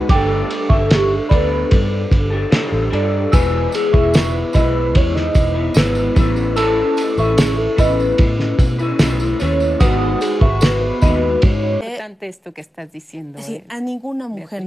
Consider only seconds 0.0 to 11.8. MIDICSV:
0, 0, Header, 1, 7, 480
1, 0, Start_track
1, 0, Tempo, 809717
1, 54, Time_signature, 4, 2, 24, 8
1, 7002, End_track
2, 0, Start_track
2, 0, Title_t, "Synth bell"
2, 0, Program_c, 0, 98
2, 58, Note_on_c, 0, 86, 104
2, 64, Note_on_c, 0, 79, 81
2, 284, Note_off_c, 0, 86, 0
2, 288, Note_off_c, 0, 79, 0
2, 410, Note_on_c, 0, 76, 66
2, 410, Note_on_c, 0, 85, 85
2, 640, Note_off_c, 0, 76, 0
2, 640, Note_off_c, 0, 85, 0
2, 765, Note_on_c, 0, 83, 83
2, 767, Note_on_c, 0, 74, 66
2, 884, Note_off_c, 0, 83, 0
2, 885, Note_off_c, 0, 74, 0
2, 1968, Note_on_c, 0, 88, 106
2, 1976, Note_on_c, 0, 80, 86
2, 2200, Note_off_c, 0, 88, 0
2, 2204, Note_off_c, 0, 80, 0
2, 2329, Note_on_c, 0, 76, 62
2, 2329, Note_on_c, 0, 85, 88
2, 2561, Note_off_c, 0, 76, 0
2, 2561, Note_off_c, 0, 85, 0
2, 2692, Note_on_c, 0, 83, 80
2, 2694, Note_on_c, 0, 75, 67
2, 2808, Note_off_c, 0, 83, 0
2, 2810, Note_off_c, 0, 75, 0
2, 3888, Note_on_c, 0, 88, 98
2, 3890, Note_on_c, 0, 81, 81
2, 4121, Note_off_c, 0, 88, 0
2, 4122, Note_off_c, 0, 81, 0
2, 4260, Note_on_c, 0, 85, 87
2, 4266, Note_on_c, 0, 76, 64
2, 4487, Note_off_c, 0, 85, 0
2, 4490, Note_off_c, 0, 76, 0
2, 4615, Note_on_c, 0, 83, 88
2, 4620, Note_on_c, 0, 75, 66
2, 4731, Note_off_c, 0, 83, 0
2, 4733, Note_off_c, 0, 75, 0
2, 5809, Note_on_c, 0, 87, 107
2, 5812, Note_on_c, 0, 78, 84
2, 6041, Note_off_c, 0, 87, 0
2, 6043, Note_off_c, 0, 78, 0
2, 6170, Note_on_c, 0, 85, 81
2, 6177, Note_on_c, 0, 76, 68
2, 6402, Note_off_c, 0, 85, 0
2, 6405, Note_off_c, 0, 76, 0
2, 6530, Note_on_c, 0, 83, 81
2, 6532, Note_on_c, 0, 75, 67
2, 6648, Note_off_c, 0, 83, 0
2, 6649, Note_off_c, 0, 75, 0
2, 7002, End_track
3, 0, Start_track
3, 0, Title_t, "Soft synth lead"
3, 0, Program_c, 1, 80
3, 86, Note_on_c, 1, 69, 106
3, 562, Note_on_c, 1, 67, 93
3, 571, Note_off_c, 1, 69, 0
3, 682, Note_on_c, 1, 69, 81
3, 691, Note_off_c, 1, 67, 0
3, 789, Note_off_c, 1, 69, 0
3, 801, Note_on_c, 1, 71, 97
3, 1245, Note_off_c, 1, 71, 0
3, 1743, Note_on_c, 1, 74, 93
3, 1963, Note_off_c, 1, 74, 0
3, 1974, Note_on_c, 1, 71, 103
3, 2199, Note_off_c, 1, 71, 0
3, 2222, Note_on_c, 1, 68, 103
3, 2456, Note_on_c, 1, 71, 100
3, 2465, Note_off_c, 1, 68, 0
3, 2573, Note_off_c, 1, 71, 0
3, 2576, Note_on_c, 1, 71, 111
3, 2942, Note_on_c, 1, 73, 119
3, 2951, Note_off_c, 1, 71, 0
3, 3051, Note_off_c, 1, 73, 0
3, 3054, Note_on_c, 1, 75, 122
3, 3418, Note_on_c, 1, 71, 103
3, 3427, Note_off_c, 1, 75, 0
3, 3523, Note_off_c, 1, 71, 0
3, 3527, Note_on_c, 1, 71, 109
3, 3888, Note_on_c, 1, 69, 109
3, 3897, Note_off_c, 1, 71, 0
3, 4374, Note_on_c, 1, 68, 91
3, 4383, Note_off_c, 1, 69, 0
3, 4487, Note_off_c, 1, 68, 0
3, 4490, Note_on_c, 1, 69, 90
3, 4619, Note_on_c, 1, 71, 94
3, 4628, Note_off_c, 1, 69, 0
3, 5099, Note_off_c, 1, 71, 0
3, 5568, Note_on_c, 1, 73, 86
3, 5811, Note_on_c, 1, 71, 107
3, 5820, Note_off_c, 1, 73, 0
3, 6050, Note_off_c, 1, 71, 0
3, 6053, Note_on_c, 1, 68, 92
3, 6288, Note_on_c, 1, 71, 98
3, 6296, Note_off_c, 1, 68, 0
3, 6404, Note_off_c, 1, 71, 0
3, 6408, Note_on_c, 1, 71, 100
3, 6770, Note_on_c, 1, 73, 114
3, 6779, Note_off_c, 1, 71, 0
3, 7002, Note_off_c, 1, 73, 0
3, 7002, End_track
4, 0, Start_track
4, 0, Title_t, "Clean electric guitar"
4, 0, Program_c, 2, 27
4, 0, Note_on_c, 2, 71, 67
4, 60, Note_off_c, 2, 71, 0
4, 60, Note_on_c, 2, 55, 83
4, 62, Note_on_c, 2, 62, 87
4, 63, Note_on_c, 2, 67, 98
4, 68, Note_on_c, 2, 69, 96
4, 405, Note_off_c, 2, 69, 0
4, 412, Note_on_c, 2, 69, 66
4, 415, Note_off_c, 2, 67, 0
4, 417, Note_off_c, 2, 55, 0
4, 418, Note_off_c, 2, 62, 0
4, 422, Note_on_c, 2, 67, 58
4, 430, Note_on_c, 2, 62, 52
4, 767, Note_on_c, 2, 55, 57
4, 769, Note_off_c, 2, 62, 0
4, 774, Note_off_c, 2, 69, 0
4, 776, Note_off_c, 2, 67, 0
4, 776, Note_on_c, 2, 62, 65
4, 783, Note_on_c, 2, 67, 61
4, 787, Note_on_c, 2, 69, 64
4, 1359, Note_off_c, 2, 69, 0
4, 1365, Note_off_c, 2, 67, 0
4, 1366, Note_on_c, 2, 69, 57
4, 1372, Note_off_c, 2, 55, 0
4, 1372, Note_on_c, 2, 67, 60
4, 1377, Note_off_c, 2, 62, 0
4, 1386, Note_on_c, 2, 62, 55
4, 1487, Note_off_c, 2, 62, 0
4, 1488, Note_on_c, 2, 55, 78
4, 1491, Note_off_c, 2, 69, 0
4, 1494, Note_off_c, 2, 67, 0
4, 1494, Note_on_c, 2, 62, 74
4, 1504, Note_on_c, 2, 67, 77
4, 1505, Note_on_c, 2, 69, 82
4, 1713, Note_off_c, 2, 55, 0
4, 1719, Note_off_c, 2, 62, 0
4, 1721, Note_on_c, 2, 55, 68
4, 1726, Note_on_c, 2, 62, 64
4, 1727, Note_off_c, 2, 67, 0
4, 1730, Note_off_c, 2, 69, 0
4, 1734, Note_on_c, 2, 67, 66
4, 1737, Note_on_c, 2, 69, 73
4, 1968, Note_on_c, 2, 52, 90
4, 1969, Note_off_c, 2, 55, 0
4, 1971, Note_off_c, 2, 62, 0
4, 1974, Note_on_c, 2, 56, 88
4, 1974, Note_on_c, 2, 59, 98
4, 1976, Note_off_c, 2, 67, 0
4, 1977, Note_off_c, 2, 69, 0
4, 1978, Note_on_c, 2, 64, 85
4, 1983, Note_on_c, 2, 71, 88
4, 2313, Note_off_c, 2, 71, 0
4, 2320, Note_on_c, 2, 71, 55
4, 2324, Note_off_c, 2, 64, 0
4, 2332, Note_off_c, 2, 52, 0
4, 2332, Note_off_c, 2, 59, 0
4, 2332, Note_on_c, 2, 64, 62
4, 2336, Note_off_c, 2, 56, 0
4, 2339, Note_on_c, 2, 59, 54
4, 2687, Note_off_c, 2, 59, 0
4, 2687, Note_on_c, 2, 56, 62
4, 2689, Note_off_c, 2, 71, 0
4, 2694, Note_on_c, 2, 59, 65
4, 2695, Note_off_c, 2, 64, 0
4, 2702, Note_on_c, 2, 64, 67
4, 2710, Note_on_c, 2, 71, 64
4, 3280, Note_off_c, 2, 71, 0
4, 3282, Note_on_c, 2, 71, 56
4, 3288, Note_off_c, 2, 64, 0
4, 3290, Note_on_c, 2, 64, 57
4, 3293, Note_off_c, 2, 56, 0
4, 3299, Note_off_c, 2, 59, 0
4, 3301, Note_on_c, 2, 59, 49
4, 3404, Note_off_c, 2, 59, 0
4, 3404, Note_on_c, 2, 56, 64
4, 3409, Note_off_c, 2, 64, 0
4, 3410, Note_off_c, 2, 71, 0
4, 3411, Note_on_c, 2, 59, 67
4, 3416, Note_on_c, 2, 64, 70
4, 3426, Note_on_c, 2, 71, 77
4, 3642, Note_off_c, 2, 56, 0
4, 3644, Note_on_c, 2, 57, 73
4, 3653, Note_off_c, 2, 59, 0
4, 3655, Note_on_c, 2, 61, 67
4, 3657, Note_off_c, 2, 64, 0
4, 3660, Note_off_c, 2, 71, 0
4, 3664, Note_on_c, 2, 64, 78
4, 3667, Note_on_c, 2, 71, 77
4, 3880, Note_off_c, 2, 57, 0
4, 3885, Note_off_c, 2, 61, 0
4, 3887, Note_on_c, 2, 57, 79
4, 3889, Note_off_c, 2, 64, 0
4, 3891, Note_off_c, 2, 71, 0
4, 3892, Note_on_c, 2, 61, 91
4, 3896, Note_on_c, 2, 64, 93
4, 3898, Note_on_c, 2, 71, 95
4, 4249, Note_off_c, 2, 71, 0
4, 4253, Note_off_c, 2, 57, 0
4, 4255, Note_off_c, 2, 61, 0
4, 4257, Note_off_c, 2, 64, 0
4, 4257, Note_on_c, 2, 71, 62
4, 4264, Note_on_c, 2, 64, 59
4, 4275, Note_on_c, 2, 61, 49
4, 4602, Note_on_c, 2, 57, 64
4, 4604, Note_off_c, 2, 61, 0
4, 4608, Note_off_c, 2, 64, 0
4, 4611, Note_on_c, 2, 61, 71
4, 4615, Note_off_c, 2, 71, 0
4, 4615, Note_on_c, 2, 64, 68
4, 4623, Note_on_c, 2, 71, 72
4, 5206, Note_off_c, 2, 71, 0
4, 5208, Note_on_c, 2, 71, 68
4, 5210, Note_off_c, 2, 57, 0
4, 5212, Note_off_c, 2, 64, 0
4, 5214, Note_off_c, 2, 61, 0
4, 5219, Note_on_c, 2, 64, 66
4, 5229, Note_on_c, 2, 61, 52
4, 5331, Note_off_c, 2, 61, 0
4, 5332, Note_on_c, 2, 57, 78
4, 5333, Note_off_c, 2, 71, 0
4, 5338, Note_on_c, 2, 61, 75
4, 5339, Note_off_c, 2, 64, 0
4, 5346, Note_on_c, 2, 64, 83
4, 5350, Note_on_c, 2, 71, 84
4, 5563, Note_off_c, 2, 57, 0
4, 5570, Note_on_c, 2, 57, 62
4, 5572, Note_off_c, 2, 61, 0
4, 5576, Note_off_c, 2, 64, 0
4, 5579, Note_on_c, 2, 61, 63
4, 5580, Note_off_c, 2, 71, 0
4, 5583, Note_on_c, 2, 64, 67
4, 5587, Note_on_c, 2, 71, 69
4, 5813, Note_off_c, 2, 57, 0
4, 5815, Note_on_c, 2, 56, 84
4, 5819, Note_off_c, 2, 61, 0
4, 5821, Note_off_c, 2, 64, 0
4, 5822, Note_off_c, 2, 71, 0
4, 5822, Note_on_c, 2, 63, 82
4, 5823, Note_on_c, 2, 66, 90
4, 5831, Note_on_c, 2, 71, 95
4, 6164, Note_off_c, 2, 71, 0
4, 6171, Note_on_c, 2, 71, 65
4, 6174, Note_off_c, 2, 66, 0
4, 6177, Note_off_c, 2, 56, 0
4, 6180, Note_off_c, 2, 63, 0
4, 6181, Note_on_c, 2, 66, 52
4, 6534, Note_off_c, 2, 71, 0
4, 6539, Note_on_c, 2, 56, 55
4, 6540, Note_off_c, 2, 66, 0
4, 6547, Note_on_c, 2, 63, 62
4, 6550, Note_on_c, 2, 66, 61
4, 6556, Note_on_c, 2, 71, 69
4, 7002, Note_off_c, 2, 56, 0
4, 7002, Note_off_c, 2, 63, 0
4, 7002, Note_off_c, 2, 66, 0
4, 7002, Note_off_c, 2, 71, 0
4, 7002, End_track
5, 0, Start_track
5, 0, Title_t, "Fingered electric bass"
5, 0, Program_c, 3, 33
5, 56, Note_on_c, 3, 31, 105
5, 248, Note_off_c, 3, 31, 0
5, 414, Note_on_c, 3, 31, 96
5, 703, Note_off_c, 3, 31, 0
5, 777, Note_on_c, 3, 38, 84
5, 969, Note_off_c, 3, 38, 0
5, 1019, Note_on_c, 3, 43, 100
5, 1210, Note_off_c, 3, 43, 0
5, 1254, Note_on_c, 3, 31, 85
5, 1447, Note_off_c, 3, 31, 0
5, 1613, Note_on_c, 3, 33, 82
5, 1710, Note_off_c, 3, 33, 0
5, 1734, Note_on_c, 3, 43, 107
5, 1927, Note_off_c, 3, 43, 0
5, 1976, Note_on_c, 3, 28, 106
5, 2169, Note_off_c, 3, 28, 0
5, 2333, Note_on_c, 3, 28, 102
5, 2623, Note_off_c, 3, 28, 0
5, 2698, Note_on_c, 3, 35, 98
5, 2940, Note_off_c, 3, 35, 0
5, 2940, Note_on_c, 3, 40, 101
5, 3131, Note_off_c, 3, 40, 0
5, 3173, Note_on_c, 3, 28, 87
5, 3367, Note_off_c, 3, 28, 0
5, 3413, Note_on_c, 3, 32, 96
5, 3607, Note_off_c, 3, 32, 0
5, 3656, Note_on_c, 3, 33, 94
5, 4041, Note_off_c, 3, 33, 0
5, 4254, Note_on_c, 3, 33, 102
5, 4544, Note_off_c, 3, 33, 0
5, 4616, Note_on_c, 3, 33, 84
5, 4809, Note_off_c, 3, 33, 0
5, 4857, Note_on_c, 3, 45, 108
5, 5049, Note_off_c, 3, 45, 0
5, 5091, Note_on_c, 3, 47, 97
5, 5286, Note_off_c, 3, 47, 0
5, 5336, Note_on_c, 3, 35, 91
5, 5529, Note_off_c, 3, 35, 0
5, 5582, Note_on_c, 3, 39, 91
5, 5773, Note_off_c, 3, 39, 0
5, 5815, Note_on_c, 3, 32, 104
5, 6008, Note_off_c, 3, 32, 0
5, 6172, Note_on_c, 3, 32, 108
5, 6462, Note_off_c, 3, 32, 0
5, 6536, Note_on_c, 3, 39, 83
5, 6729, Note_off_c, 3, 39, 0
5, 6777, Note_on_c, 3, 44, 109
5, 6969, Note_off_c, 3, 44, 0
5, 7002, End_track
6, 0, Start_track
6, 0, Title_t, "Muted fingered electric bass strokes"
6, 1495, Note_on_c, 9, 29, 49
6, 1554, Note_off_c, 9, 29, 0
6, 7002, End_track
7, 0, Start_track
7, 0, Title_t, "Drums"
7, 55, Note_on_c, 9, 36, 121
7, 55, Note_on_c, 9, 51, 82
7, 114, Note_off_c, 9, 36, 0
7, 114, Note_off_c, 9, 51, 0
7, 299, Note_on_c, 9, 51, 71
7, 358, Note_off_c, 9, 51, 0
7, 415, Note_on_c, 9, 36, 85
7, 474, Note_off_c, 9, 36, 0
7, 537, Note_on_c, 9, 51, 95
7, 542, Note_on_c, 9, 38, 111
7, 596, Note_off_c, 9, 51, 0
7, 601, Note_off_c, 9, 38, 0
7, 778, Note_on_c, 9, 36, 92
7, 782, Note_on_c, 9, 51, 62
7, 837, Note_off_c, 9, 36, 0
7, 841, Note_off_c, 9, 51, 0
7, 1015, Note_on_c, 9, 51, 79
7, 1020, Note_on_c, 9, 36, 102
7, 1074, Note_off_c, 9, 51, 0
7, 1079, Note_off_c, 9, 36, 0
7, 1254, Note_on_c, 9, 36, 86
7, 1258, Note_on_c, 9, 51, 63
7, 1313, Note_off_c, 9, 36, 0
7, 1318, Note_off_c, 9, 51, 0
7, 1496, Note_on_c, 9, 51, 91
7, 1497, Note_on_c, 9, 38, 116
7, 1555, Note_off_c, 9, 51, 0
7, 1557, Note_off_c, 9, 38, 0
7, 1739, Note_on_c, 9, 51, 54
7, 1799, Note_off_c, 9, 51, 0
7, 1972, Note_on_c, 9, 54, 58
7, 1975, Note_on_c, 9, 36, 119
7, 1977, Note_on_c, 9, 51, 78
7, 2032, Note_off_c, 9, 54, 0
7, 2034, Note_off_c, 9, 36, 0
7, 2037, Note_off_c, 9, 51, 0
7, 2206, Note_on_c, 9, 54, 51
7, 2220, Note_on_c, 9, 51, 72
7, 2265, Note_off_c, 9, 54, 0
7, 2279, Note_off_c, 9, 51, 0
7, 2334, Note_on_c, 9, 36, 95
7, 2394, Note_off_c, 9, 36, 0
7, 2452, Note_on_c, 9, 54, 95
7, 2457, Note_on_c, 9, 51, 91
7, 2462, Note_on_c, 9, 38, 108
7, 2511, Note_off_c, 9, 54, 0
7, 2516, Note_off_c, 9, 51, 0
7, 2521, Note_off_c, 9, 38, 0
7, 2686, Note_on_c, 9, 54, 48
7, 2697, Note_on_c, 9, 36, 84
7, 2699, Note_on_c, 9, 51, 59
7, 2745, Note_off_c, 9, 54, 0
7, 2756, Note_off_c, 9, 36, 0
7, 2758, Note_off_c, 9, 51, 0
7, 2934, Note_on_c, 9, 51, 83
7, 2938, Note_on_c, 9, 36, 101
7, 2993, Note_off_c, 9, 51, 0
7, 2997, Note_off_c, 9, 36, 0
7, 3060, Note_on_c, 9, 38, 38
7, 3119, Note_off_c, 9, 38, 0
7, 3169, Note_on_c, 9, 54, 47
7, 3173, Note_on_c, 9, 36, 86
7, 3175, Note_on_c, 9, 51, 58
7, 3228, Note_off_c, 9, 54, 0
7, 3232, Note_off_c, 9, 36, 0
7, 3234, Note_off_c, 9, 51, 0
7, 3405, Note_on_c, 9, 54, 86
7, 3417, Note_on_c, 9, 51, 89
7, 3419, Note_on_c, 9, 38, 120
7, 3464, Note_off_c, 9, 54, 0
7, 3477, Note_off_c, 9, 51, 0
7, 3478, Note_off_c, 9, 38, 0
7, 3527, Note_on_c, 9, 54, 50
7, 3587, Note_off_c, 9, 54, 0
7, 3652, Note_on_c, 9, 54, 54
7, 3654, Note_on_c, 9, 36, 113
7, 3655, Note_on_c, 9, 51, 53
7, 3711, Note_off_c, 9, 54, 0
7, 3713, Note_off_c, 9, 36, 0
7, 3714, Note_off_c, 9, 51, 0
7, 3771, Note_on_c, 9, 54, 33
7, 3830, Note_off_c, 9, 54, 0
7, 3892, Note_on_c, 9, 54, 60
7, 3896, Note_on_c, 9, 51, 82
7, 3951, Note_off_c, 9, 54, 0
7, 3956, Note_off_c, 9, 51, 0
7, 4132, Note_on_c, 9, 54, 49
7, 4136, Note_on_c, 9, 51, 70
7, 4191, Note_off_c, 9, 54, 0
7, 4195, Note_off_c, 9, 51, 0
7, 4253, Note_on_c, 9, 54, 32
7, 4312, Note_off_c, 9, 54, 0
7, 4373, Note_on_c, 9, 51, 95
7, 4374, Note_on_c, 9, 54, 94
7, 4378, Note_on_c, 9, 38, 113
7, 4432, Note_off_c, 9, 51, 0
7, 4433, Note_off_c, 9, 54, 0
7, 4437, Note_off_c, 9, 38, 0
7, 4612, Note_on_c, 9, 51, 61
7, 4613, Note_on_c, 9, 36, 91
7, 4613, Note_on_c, 9, 54, 51
7, 4672, Note_off_c, 9, 51, 0
7, 4673, Note_off_c, 9, 36, 0
7, 4673, Note_off_c, 9, 54, 0
7, 4741, Note_on_c, 9, 54, 31
7, 4800, Note_off_c, 9, 54, 0
7, 4849, Note_on_c, 9, 51, 78
7, 4855, Note_on_c, 9, 36, 109
7, 4908, Note_off_c, 9, 51, 0
7, 4914, Note_off_c, 9, 36, 0
7, 4977, Note_on_c, 9, 38, 41
7, 5036, Note_off_c, 9, 38, 0
7, 5090, Note_on_c, 9, 36, 93
7, 5093, Note_on_c, 9, 51, 60
7, 5093, Note_on_c, 9, 54, 46
7, 5149, Note_off_c, 9, 36, 0
7, 5152, Note_off_c, 9, 51, 0
7, 5152, Note_off_c, 9, 54, 0
7, 5212, Note_on_c, 9, 54, 30
7, 5271, Note_off_c, 9, 54, 0
7, 5330, Note_on_c, 9, 51, 86
7, 5330, Note_on_c, 9, 54, 81
7, 5331, Note_on_c, 9, 38, 110
7, 5389, Note_off_c, 9, 51, 0
7, 5390, Note_off_c, 9, 54, 0
7, 5391, Note_off_c, 9, 38, 0
7, 5452, Note_on_c, 9, 54, 50
7, 5511, Note_off_c, 9, 54, 0
7, 5571, Note_on_c, 9, 54, 49
7, 5579, Note_on_c, 9, 51, 56
7, 5630, Note_off_c, 9, 54, 0
7, 5638, Note_off_c, 9, 51, 0
7, 5692, Note_on_c, 9, 54, 32
7, 5751, Note_off_c, 9, 54, 0
7, 5811, Note_on_c, 9, 54, 57
7, 5813, Note_on_c, 9, 36, 119
7, 5814, Note_on_c, 9, 51, 85
7, 5870, Note_off_c, 9, 54, 0
7, 5872, Note_off_c, 9, 36, 0
7, 5873, Note_off_c, 9, 51, 0
7, 6051, Note_on_c, 9, 54, 51
7, 6057, Note_on_c, 9, 51, 69
7, 6110, Note_off_c, 9, 54, 0
7, 6116, Note_off_c, 9, 51, 0
7, 6173, Note_on_c, 9, 36, 89
7, 6232, Note_off_c, 9, 36, 0
7, 6289, Note_on_c, 9, 54, 95
7, 6296, Note_on_c, 9, 51, 91
7, 6301, Note_on_c, 9, 38, 110
7, 6348, Note_off_c, 9, 54, 0
7, 6355, Note_off_c, 9, 51, 0
7, 6360, Note_off_c, 9, 38, 0
7, 6529, Note_on_c, 9, 54, 53
7, 6535, Note_on_c, 9, 36, 88
7, 6536, Note_on_c, 9, 51, 57
7, 6589, Note_off_c, 9, 54, 0
7, 6595, Note_off_c, 9, 36, 0
7, 6595, Note_off_c, 9, 51, 0
7, 6769, Note_on_c, 9, 51, 81
7, 6777, Note_on_c, 9, 36, 107
7, 6829, Note_off_c, 9, 51, 0
7, 6837, Note_off_c, 9, 36, 0
7, 7002, End_track
0, 0, End_of_file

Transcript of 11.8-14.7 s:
Qué importante esto que estás diciendo. Sí, eh, a ninguna mujer Beatriz.